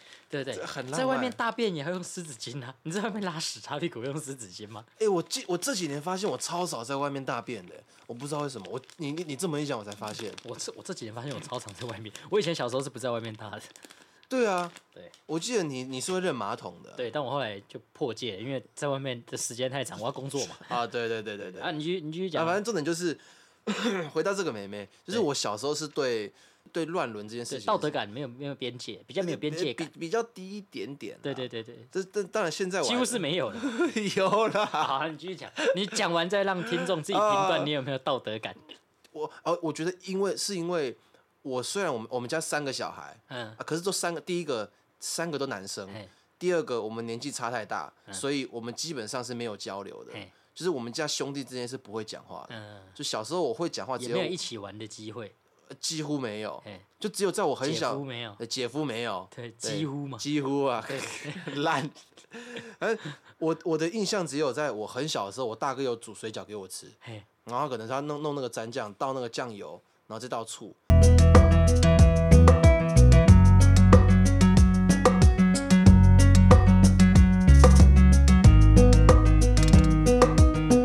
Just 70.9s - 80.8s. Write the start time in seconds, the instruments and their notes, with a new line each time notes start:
Already playing: fingered electric bass E1, nylon-string guitar E3
71.02 nylon-string guitar B3, cabasa
71.18 nylon-string guitar E3, closed hi-hat, cabasa
71.34 nylon-string guitar E4, kick, snare, closed hi-hat, low conga, cabasa
71.51 nylon-string guitar E3, cabasa
71.67 nylon-string guitar B3, cabasa
71.76 cabasa
71.83 nylon-string guitar E3, closed hi-hat
71.99 nylon-string guitar E3, kick, closed hi-hat, cabasa
72.16 cabasa
72.31 fingered electric bass E2, nylon-string guitar B3, low conga, cabasa
72.47 nylon-string guitar E3, snare, closed hi-hat, cabasa
72.63 nylon-string guitar E4, kick, closed hi-hat, cabasa
72.80 nylon-string guitar E3
72.89 cabasa
72.96 fingered electric bass B1, nylon-string guitar B3, cabasa
73.12 nylon-string guitar E3, closed hi-hat, cabasa
73.28 fingered electric bass F#1, nylon-string guitar F#3, kick, closed hi-hat, cabasa
73.45 cabasa
73.60 nylon-string guitar C#4, cabasa
73.76 nylon-string guitar F#3, closed hi-hat, cabasa
73.92 nylon-string guitar F#4, kick, snare, closed hi-hat, low conga, cabasa
74.08 nylon-string guitar F#3, cabasa
74.25 nylon-string guitar C#4, cabasa
74.41 nylon-string guitar F#3, closed hi-hat, cabasa
74.57 nylon-string guitar F#3, kick, closed hi-hat, cabasa
74.74 cabasa
74.89 nylon-string guitar C#4, low conga, cabasa
75.05 nylon-string guitar F#3, snare, closed hi-hat, cabasa
75.22 nylon-string guitar F#4, kick, closed hi-hat, cabasa
75.38 nylon-string guitar F#3, cabasa
75.54 nylon-string guitar C#4, cabasa
75.70 nylon-string guitar F#3, closed hi-hat, cabasa
75.86 fingered electric bass F#1, nylon-string guitar F#3, kick, closed hi-hat, low conga, cabasa
76.04 cabasa
76.19 nylon-string guitar C#4, cabasa
76.35 nylon-string guitar F#3, closed hi-hat
76.51 nylon-string guitar F#4, kick, snare, closed hi-hat, cabasa
76.67 nylon-string guitar F#3, cabasa
76.83 nylon-string guitar C#4, low conga, cabasa
76.99 nylon-string guitar F#3, closed hi-hat, cabasa
77.15 nylon-string guitar F#3, kick, closed hi-hat, cabasa
77.33 cabasa
77.41 cabasa
77.47 fingered electric bass C#2, nylon-string guitar C#4, cabasa
77.54 cabasa
77.57 cabasa
77.59 cabasa
77.64 nylon-string guitar F#3, snare, closed hi-hat, cabasa
77.70 cabasa
77.75 cabasa
77.80 nylon-string guitar F#4, kick, closed hi-hat, low conga, cabasa
77.96 nylon-string guitar F#3, cabasa
78.12 nylon-string guitar C#4, cabasa
78.28 nylon-string guitar F#3, closed hi-hat, cabasa
78.44 fingered electric bass G#1, nylon-string guitar D#3, kick, closed hi-hat, cabasa
78.61 cabasa
78.76 nylon-string guitar B3, low conga, cabasa
78.93 nylon-string guitar D#3, closed hi-hat, cabasa
79.09 nylon-string guitar D#4, kick, snare, closed hi-hat, cabasa
79.25 nylon-string guitar D#3, cabasa
79.41 nylon-string guitar B3, cabasa
79.57 nylon-string guitar D#3, closed hi-hat, cabasa
79.63 closed hi-hat
79.68 closed hi-hat
79.73 nylon-string guitar D#3, kick, closed hi-hat, low conga, cabasa
79.79 closed hi-hat
79.84 closed hi-hat
79.91 cabasa
80.06 nylon-string guitar B3, cabasa
80.22 nylon-string guitar D#3, snare, closed hi-hat, cabasa
80.38 nylon-string guitar D#4, kick, closed hi-hat, cabasa
80.54 nylon-string guitar D#3, cabasa
80.70 nylon-string guitar B3, low conga, cabasa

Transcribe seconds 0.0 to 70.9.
对对，在外面大便也要用湿纸巾啊！你在外面拉屎擦屁股用湿纸巾吗？哎，我这我这几年发现我超少在外面大便的，我不知道为什么。我你你你这么一讲，我才发现。我这我这几年发现我超常在外面。我以前小时候是不在外面大的。对啊，对，我记得你你是会认马桶的。对，但我后来就破戒，因为在外面的时间太长，我要工作嘛。啊，对对对对对。啊，你继你继续讲。反正重点就是回到这个妹妹，就是我小时候是对。对乱伦这件事情，道德感没有没有边界，比较没有边界感，比比较低一点点。对对对对，这这当然现在我几乎是没有了，有了。好，你继续讲，你讲完再让听众自己评断你有没有道德感。我哦，我觉得因为是因为我虽然我们我们家三个小孩，嗯，可是这三个第一个三个都男生，第二个我们年纪差太大，所以我们基本上是没有交流的，就是我们家兄弟之间是不会讲话的。嗯，就小时候我会讲话，也没有一起玩的机会。几乎没有，就只有在我很小，姐夫没有，姐夫没有，对，几乎嘛，几乎啊，烂。哎，我我的印象只有在我很小的时候，我大哥有煮水饺给我吃，然后可能他弄弄那个蘸酱，倒那个酱油，然后再倒醋。